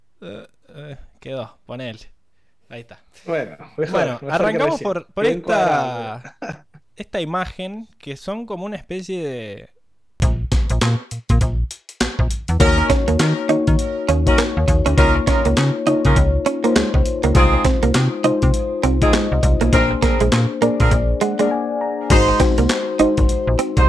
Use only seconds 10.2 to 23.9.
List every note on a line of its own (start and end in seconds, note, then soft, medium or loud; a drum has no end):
10.22 10.45 A#1 loud
10.22 kick loud
10.22 closed hi-hat medium
10.52 kick medium
10.52 snare medium
10.52 closed hi-hat medium
10.70 10.79 A#1 loud
10.70 closed hi-hat soft
10.81 10.96 A#2 loud
10.81 snare loud
10.81 clap medium
10.81 closed hi-hat medium
11.11 11.19 A#2 soft
11.11 closed hi-hat medium
11.29 11.39 A#2 medium
11.29 kick medium
11.29 closed hi-hat soft
11.41 11.64 A#1 loud
11.41 kick medium
11.41 closed hi-hat medium
11.71 closed hi-hat medium
11.89 closed hi-hat soft
12.00 12.08 A#1 medium
12.00 snare loud
12.00 clap medium
12.00 closed hi-hat medium
12.19 12.28 A#1 loud
12.19 kick medium
12.31 closed hi-hat medium
12.48 12.57 E2 medium
12.48 closed hi-hat medium
12.60 12.83 D#2 loud
12.60 13.38 A#3 medium
12.60 12.88 C#4 medium
12.60 13.38 D#4 medium
12.60 12.88 D#4 medium
12.60 12.88 F#4 medium
12.60 13.38 F#4 medium
12.60 12.88 A#4 loud
12.60 13.38 C#5 loud
12.60 kick loud
12.60 closed hi-hat medium
12.78 muted clean electric guitar stroke soft
12.90 13.02 C#4 medium
12.90 kick medium
12.90 snare medium
12.90 closed hi-hat medium
13.08 13.17 D#2 medium
13.08 13.16 A#3 medium
13.08 closed hi-hat medium
13.19 13.33 D#3 loud
13.19 snare loud
13.19 clap medium
13.19 closed hi-hat medium
13.49 13.57 D#3 soft
13.49 14.12 A#3 medium
13.49 14.12 D#4 medium
13.49 13.62 D#4 medium
13.49 14.12 F#4 medium
13.49 14.12 C#5 medium
13.49 closed hi-hat medium
13.67 13.76 D#3 medium
13.67 kick medium
13.67 closed hi-hat soft
13.79 closed hi-hat medium
14.09 14.31 D#2 medium
14.09 14.21 C#4 medium
14.09 closed hi-hat medium
14.26 14.88 A#3 medium
14.26 14.38 C#4 medium
14.26 14.88 D#4 medium
14.26 14.38 D#4 medium
14.26 14.38 F#4 medium
14.26 14.88 F#4 medium
14.26 14.38 A#4 medium
14.26 14.89 C#5 medium
14.26 kick medium
14.26 closed hi-hat soft
14.38 14.51 A#3 medium
14.38 snare loud
14.38 clap medium
14.38 closed hi-hat medium
14.57 14.65 D#2 medium
14.68 14.82 D#2 loud
14.68 muted clean electric guitar stroke soft
14.68 kick medium
14.68 closed hi-hat medium
14.86 14.95 D2 medium
14.86 14.94 C#4 medium
14.86 closed hi-hat medium
14.97 15.20 C#2 loud
14.97 15.75 A#3 medium
14.97 15.15 C#4 medium
14.97 15.75 D#4 medium
14.97 15.15 D#4 medium
14.97 15.15 F4 medium
14.97 15.76 F4 medium
14.97 15.15 A#4 loud
14.97 15.76 C#5 loud
14.97 kick loud
14.97 closed hi-hat medium
15.16 muted clean electric guitar stroke soft
15.27 15.45 C#4 medium
15.27 15.40 C#4 medium
15.27 15.45 D#4 medium
15.27 15.45 F4 medium
15.27 15.45 A#4 medium
15.27 kick medium
15.27 snare medium
15.27 closed hi-hat medium
15.45 15.55 C#2 medium
15.45 15.54 A#3 medium
15.45 closed hi-hat medium
15.57 15.71 C#3 loud
15.57 snare loud
15.57 clap medium
15.57 closed hi-hat medium
15.86 15.94 C#3 soft
15.86 16.49 A#3 medium
15.86 16.00 D#4 medium
15.86 16.50 D#4 medium
15.86 16.50 F4 medium
15.86 16.50 C#5 medium
15.86 closed hi-hat medium
16.05 16.14 C#3 medium
16.05 16.16 C#4 medium
16.05 16.16 D#4 medium
16.05 16.16 F4 medium
16.05 16.16 A#4 medium
16.05 kick medium
16.05 closed hi-hat soft
16.16 16.39 C#2 loud
16.16 muted clean electric guitar stroke soft
16.16 kick medium
16.16 closed hi-hat medium
16.46 16.59 C#4 medium
16.46 closed hi-hat medium
16.64 17.26 A#3 medium
16.64 16.72 A#3 medium
16.64 17.26 D#4 medium
16.64 17.26 F4 medium
16.64 17.26 C5 medium
16.64 closed hi-hat soft
16.76 16.83 C#2 soft
16.76 16.88 G#3 medium
16.76 snare loud
16.76 clap medium
16.76 closed hi-hat medium
16.94 17.03 C#2 medium
16.94 muted clean electric guitar stroke soft
16.94 kick medium
17.06 closed hi-hat medium
17.23 17.33 C#2 medium
17.23 17.32 A#3 medium
17.23 closed hi-hat medium
17.35 17.58 C2 loud
17.35 18.13 G#3 medium
17.35 17.63 C4 loud
17.35 17.63 D#4 medium
17.35 18.13 D#4 medium
17.35 17.63 F4 medium
17.35 18.13 F4 medium
17.35 17.63 G#4 loud
17.35 18.13 C5 medium
17.35 kick loud
17.35 closed hi-hat medium
17.53 muted clean electric guitar stroke soft
17.64 17.78 C4 medium
17.64 kick medium
17.64 snare medium
17.64 closed hi-hat medium
17.83 17.92 C2 medium
17.83 17.91 A#3 medium
17.83 closed hi-hat medium
17.94 18.08 C3 loud
17.94 snare loud
17.94 clap medium
17.94 closed hi-hat medium
18.24 18.32 C3 medium
18.24 18.87 G#3 medium
18.24 18.87 D#4 medium
18.24 18.37 D#4 medium
18.24 18.87 F4 medium
18.24 18.88 C5 medium
18.24 closed hi-hat medium
18.42 18.51 C3 medium
18.42 kick medium
18.42 closed hi-hat soft
18.54 closed hi-hat medium
18.83 19.06 C2 medium
18.83 18.96 C4 medium
18.83 closed hi-hat medium
19.02 19.63 G#3 medium
19.02 19.13 C4 medium
19.02 19.13 D#4 medium
19.02 19.64 D#4 medium
19.02 19.13 F4 medium
19.02 19.64 F4 medium
19.02 19.13 G#4 medium
19.02 19.64 D#5 medium
19.02 kick medium
19.02 closed hi-hat soft
19.13 19.26 G#3 medium
19.13 snare loud
19.13 clap medium
19.13 closed hi-hat medium
19.32 19.40 C2 medium
19.43 19.57 C2 loud
19.43 muted clean electric guitar stroke soft
19.43 kick medium
19.43 closed hi-hat medium
19.61 19.70 B1 medium
19.61 19.69 A#3 medium
19.61 closed hi-hat medium
19.73 19.95 A#1 loud
19.73 20.51 A#3 medium
19.73 19.90 C4 medium
19.73 20.51 D4 medium
19.73 19.90 D4 medium
19.73 19.90 G#4 medium
19.73 20.51 G#4 medium
19.73 19.91 A#4 loud
19.73 20.51 C5 medium
19.73 kick loud
19.73 closed hi-hat medium
19.91 muted clean electric guitar stroke soft
20.02 20.15 A#3 medium
20.02 20.20 C4 medium
20.02 20.20 D4 medium
20.02 20.20 G#4 medium
20.02 20.20 A#4 medium
20.02 kick medium
20.02 snare medium
20.02 closed hi-hat medium
20.20 20.30 A#1 medium
20.20 20.29 G#3 medium
20.20 closed hi-hat medium
20.32 20.46 A#2 loud
20.32 snare loud
20.32 clap medium
20.32 closed hi-hat medium
20.61 20.70 A#2 soft
20.61 21.25 A#3 medium
20.61 20.75 A#3 medium
20.61 21.25 D4 medium
20.61 21.25 G#4 medium
20.61 21.25 D5 medium
20.61 closed hi-hat medium
20.80 20.89 A#2 medium
20.80 20.91 C4 medium
20.80 20.91 D4 medium
20.80 20.91 G#4 medium
20.80 20.91 A#4 medium
20.80 kick medium
20.80 closed hi-hat soft
20.91 21.14 A#1 loud
20.91 muted clean electric guitar stroke soft
20.91 kick medium
20.91 closed hi-hat medium
21.21 21.34 G#3 medium
21.21 21.49 F#5 medium
21.21 closed hi-hat medium
21.39 21.48 G#3 medium
21.39 22.01 A#3 medium
21.39 22.01 D4 medium
21.39 22.01 G#4 medium
21.39 22.02 D5 loud
21.39 closed hi-hat soft
21.51 21.79 G#5 medium
21.81 22.09 A#5 medium
22.10 22.33 G#1 loud
22.10 22.36 G#3 medium
22.10 22.38 D#4 loud
22.10 22.37 D#4 medium
22.10 22.38 F#4 medium
22.10 22.37 F#4 medium
22.10 22.38 G#4 medium
22.10 22.38 C5 loud
22.10 22.37 C5 medium
22.10 kick loud
22.10 closed hi-hat medium
22.10 crash medium
22.29 muted clean electric guitar stroke soft
22.40 22.92 G#3 medium
22.40 22.53 C4 medium
22.40 22.92 D#4 medium
22.40 22.92 F#4 medium
22.40 22.92 C5 medium
22.40 kick medium
22.40 snare medium
22.40 closed hi-hat medium
22.58 22.67 C2 medium
22.58 22.66 A#3 medium
22.58 closed hi-hat medium
22.69 snare loud
22.69 clap medium
22.69 closed hi-hat medium
22.99 23.07 G#1 soft
22.99 23.88 G#3 medium
22.99 23.12 D#4 medium
22.99 23.88 D#4 medium
22.99 23.88 F#4 medium
22.99 23.88 C5 loud
22.99 closed hi-hat medium
23.17 23.27 G#1 medium
23.17 kick medium
23.17 closed hi-hat soft
23.29 closed hi-hat medium
23.47 23.56 A#1 loud
23.59 23.72 C4 medium
23.59 closed hi-hat medium
23.77 23.86 C2 medium
23.77 23.88 D#4 medium
23.77 23.88 F#4 medium
23.77 23.88 G#4 medium
23.77 23.88 C5 medium
23.77 kick loud
23.77 closed hi-hat medium